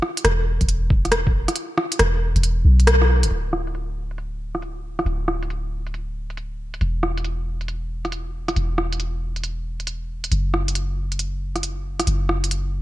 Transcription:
0.02 cross-stick
0.17 closed hi-hat
0.24 808-style bass E1, cross-stick, closed hi-hat
0.61 808-style bass E1, kick, closed hi-hat
0.69 closed hi-hat
0.90 kick
1.05 cross-stick, closed hi-hat
1.12 cross-stick, closed hi-hat
1.27 kick
1.48 cross-stick, closed hi-hat
1.56 closed hi-hat
1.78 cross-stick
1.92 closed hi-hat
1.99 808-style bass E1, cross-stick, closed hi-hat
2.35 808-style bass E1, closed hi-hat
2.43 closed hi-hat
2.65 808-style bass B1
2.80 closed hi-hat
2.87 cross-stick, closed hi-hat
3.02 cross-stick
3.23 808-style bass E1, closed hi-hat
3.31 808-style bass D1, closed hi-hat
3.53 cross-stick
3.67 closed hi-hat
3.75 closed hi-hat
4.11 closed hi-hat
4.18 closed hi-hat
4.55 cross-stick, closed hi-hat
4.62 closed hi-hat
4.99 cross-stick, closed hi-hat
5.05 808-style bass D1, closed hi-hat
5.28 cross-stick
5.43 closed hi-hat
5.50 closed hi-hat
5.87 closed hi-hat
5.94 closed hi-hat
6.30 closed hi-hat
6.37 closed hi-hat
6.74 closed hi-hat
6.81 808-style bass E1, closed hi-hat
7.03 cross-stick
7.18 closed hi-hat
7.25 closed hi-hat
7.61 closed hi-hat
7.68 closed hi-hat
8.05 cross-stick, closed hi-hat
8.12 closed hi-hat
8.48 cross-stick, closed hi-hat
8.56 808-style bass E1, closed hi-hat
8.78 cross-stick
8.93 closed hi-hat
9.00 closed hi-hat
9.36 closed hi-hat
9.44 closed hi-hat
9.80 closed hi-hat
9.87 closed hi-hat
10.24 closed hi-hat
10.31 808-style bass F#1, closed hi-hat
10.54 cross-stick
10.68 closed hi-hat
10.75 closed hi-hat
11.12 closed hi-hat
11.19 closed hi-hat
11.56 cross-stick, closed hi-hat
11.63 closed hi-hat
12.00 cross-stick, closed hi-hat
12.07 808-style bass F#1, closed hi-hat
12.29 cross-stick
12.44 closed hi-hat
12.51 closed hi-hat

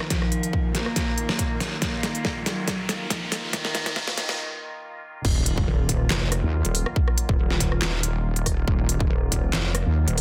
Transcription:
Already playing: ambient pad D#3 A#3 D#4 F4 A#4, riser
0.00 cross-stick
0.10 cello F3, kick, snare, closed hi-hat
0.22 cross-stick
0.32 closed hi-hat
0.43 closed hi-hat
0.53 kick
0.75 cello A#3, snare, closed hi-hat
0.86 cross-stick
0.96 kick, snare, closed hi-hat
1.18 closed hi-hat
1.29 snare
1.39 kick, closed hi-hat
1.60 cross-stick, snare, open hi-hat
1.82 cello A#3, kick, snare, closed hi-hat
2.03 snare, closed hi-hat
2.15 closed hi-hat
2.25 kick, snare
2.46 cello F#3, snare, closed hi-hat
2.68 kick, snare, closed hi-hat
2.89 snare, closed hi-hat
3.10 cello F3, kick, snare, closed hi-hat
3.32 snare, open hi-hat
3.53 cello D#3, kick, snare, closed hi-hat
3.65 snare
3.75 snare, closed hi-hat
3.86 snare, closed hi-hat
3.96 kick, snare
4.08 snare
4.18 cello D#3, snare, closed hi-hat
4.29 snare
5.25 wobble bass D#1, ambient pad D#3 F#3 A#3 F4, kick, crash, impact
5.46 closed hi-hat
5.58 kick
5.68 wobble bass D#1
5.89 kick, closed hi-hat
6.10 wobble bass F1, snare, clap
6.32 cross-stick, closed hi-hat
6.43 wobble bass D#2
6.65 wobble bass D#1, closed hi-hat
6.75 open hi-hat
6.86 cross-stick
6.96 kick
7.08 cross-stick
7.18 closed hi-hat
7.29 wobble bass D#1, kick
7.39 wobble bass D#1
7.50 snare
7.60 kick, closed hi-hat
7.72 cross-stick
7.82 wobble bass D#1, snare, clap
8.03 closed hi-hat
8.36 closed hi-hat
8.46 kick, cross-stick, open hi-hat
8.68 wobble bass D#1, kick
8.89 closed hi-hat
9.00 kick
9.10 wobble bass D#1
9.32 kick, closed hi-hat
9.53 wobble bass F1, snare, clap
9.75 cross-stick, closed hi-hat
9.86 wobble bass D#2
10.08 wobble bass D#1, closed hi-hat
10.18 open hi-hat

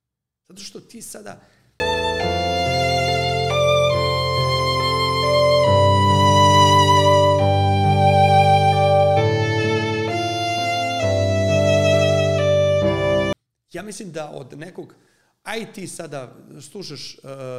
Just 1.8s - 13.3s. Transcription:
Already playing: harp A1 E2 A4, violin A5
1.80 harp E5
2.20 harp F2, violin F5
2.66 harp C3
3.08 harp A4
3.50 harp D5, violin D6
3.93 harp F2, violin C6
4.37 harp C3
4.79 harp A4
5.22 harp D5
5.64 harp G2, violin B5
6.09 harp D3
6.53 harp G4
6.97 harp D5
7.38 harp G2, violin G5
7.84 harp D3
8.28 harp G4
8.72 harp D5
9.16 harp A2, violin A4
9.64 harp A3
10.11 harp F4, violin F5
10.57 harp C4
11.00 harp G2, violin E5
11.48 harp D3
11.93 harp G4
12.38 violin D5, harp D5
12.82 harp C2 E4 G4 C5
12.86 violin D5

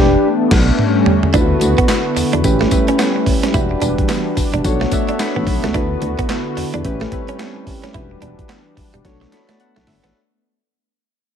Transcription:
Already playing: fm bass E1, analog synth pad E3 D4 G4, synth keys D4 G4 B4
0.24 analog synth pad A3 B3
0.51 fm bass B1, kick, snare, crash
0.79 analog synth pad G3 C#4, mid tom
1.06 floor tom
1.23 floor tom
1.34 fm bass D2, analog synth pad D3 B3 F#4, clean electric guitar D4, synth keys E4 F4 A4 B4, kick, closed hi-hat, tambourine
1.41 synth keys F#4
1.61 fm bass D2, muted clean electric guitar stroke, closed hi-hat, tambourine
1.78 clean electric guitar B3, kick, closed hi-hat
1.88 clean electric guitar B3, snare, clap, closed hi-hat, tambourine
2.16 fm bass E2, muted clean electric guitar stroke, open hi-hat, tambourine
2.33 fm bass E2, clean electric guitar D4, closed hi-hat
2.44 fm bass A1, analog synth pad G3 A3 C#4, synth keys C#4 E4 G4 B4, kick, closed hi-hat, tambourine
2.61 clean electric guitar A3, snare
2.71 synth keys C#4 E4 G4 B4, muted clean electric guitar stroke, kick, closed hi-hat, tambourine
2.88 clean electric guitar C#4, closed hi-hat
2.99 clean electric guitar B3, snare, clap, closed hi-hat, tambourine
3.16 muted clean electric guitar stroke
3.26 kick, open hi-hat
3.43 clean electric guitar C#4, snare, closed hi-hat
3.54 fm bass E1, analog synth pad E3 D4, synth keys D4 F#4 G4 B4, clean electric guitar E4, kick, closed hi-hat, tambourine
3.71 muted clean electric guitar stroke
3.82 fm bass E1, clean electric guitar D4, closed hi-hat, tambourine
3.98 kick, closed hi-hat
4.09 clean electric guitar B3, snare, clap, closed hi-hat, tambourine
4.37 fm bass E1, muted clean electric guitar stroke, kick, open hi-hat, tambourine
4.54 fm bass E1, clean electric guitar D4, closed hi-hat
4.64 fm bass B1, analog synth pad A3 B3, synth keys D4 F#4 A4 C#5, kick, closed hi-hat, tambourine
4.81 clean electric guitar A3, snare
4.91 synth keys D4 F#4 A4 E5 F#5, muted clean electric guitar stroke, kick, closed hi-hat, tambourine
5.08 clean electric guitar D4, closed hi-hat
5.19 synth keys B5, snare, clap, closed hi-hat, tambourine
5.36 fm bass A1, clean electric guitar B3
5.47 fm bass B1, muted clean electric guitar stroke, kick, open hi-hat
5.64 fm bass C#2, clean electric guitar A3, snare, closed hi-hat
5.74 fm bass D2, analog synth pad D3 F#4, clean electric guitar D4, synth keys E4 F#4 A4 B4, kick, closed hi-hat
6.02 fm bass D2, muted clean electric guitar stroke, closed hi-hat
6.19 clean electric guitar B3, kick, closed hi-hat
6.29 clean electric guitar B3, snare, clap, closed hi-hat
6.57 fm bass E2, muted clean electric guitar stroke, open hi-hat
6.74 fm bass E2, clean electric guitar D4, closed hi-hat
6.85 fm bass A1, analog synth pad G3 A3 C#4, synth keys C#4 E4 G4 B4, kick, closed hi-hat
7.01 clean electric guitar A3, snare
7.12 synth keys C4 E4 G4 B4, muted clean electric guitar stroke, kick, closed hi-hat
7.19 synth keys C#4
7.28 clean electric guitar C#4, closed hi-hat
7.39 clean electric guitar B3, snare, clap, closed hi-hat
7.56 muted clean electric guitar stroke
7.67 kick, open hi-hat
7.84 clean electric guitar C#4, snare, closed hi-hat
7.94 fm bass E1, analog synth pad E3 D4, synth keys D4 F#4 G4 B4, clean electric guitar E4, kick, closed hi-hat
8.11 muted clean electric guitar stroke
8.22 fm bass E1, clean electric guitar D4, closed hi-hat
8.39 kick, closed hi-hat
8.49 clean electric guitar B3, snare, clap, closed hi-hat
8.77 fm bass E1, muted clean electric guitar stroke, kick, open hi-hat
8.94 fm bass E1, clean electric guitar G3, closed hi-hat
9.05 fm bass B1, analog synth pad A3 B3, synth keys D4 F#4 A4 C#5, kick, snare, closed hi-hat
9.21 clean electric guitar F#3, snare
9.32 synth keys D4 F#4 A4 C#5 B5, muted clean electric guitar stroke, snare, closed hi-hat
9.49 clean electric guitar A3, synth keys A5, snare, closed hi-hat
9.60 synth keys F#5, closed hi-hat
9.76 fm bass B1, clean electric guitar A3, snare
9.87 fm bass G1, synth keys E5, muted clean electric guitar stroke, snare, open hi-hat
10.04 fm bass A1, clean electric guitar B3, snare, closed hi-hat

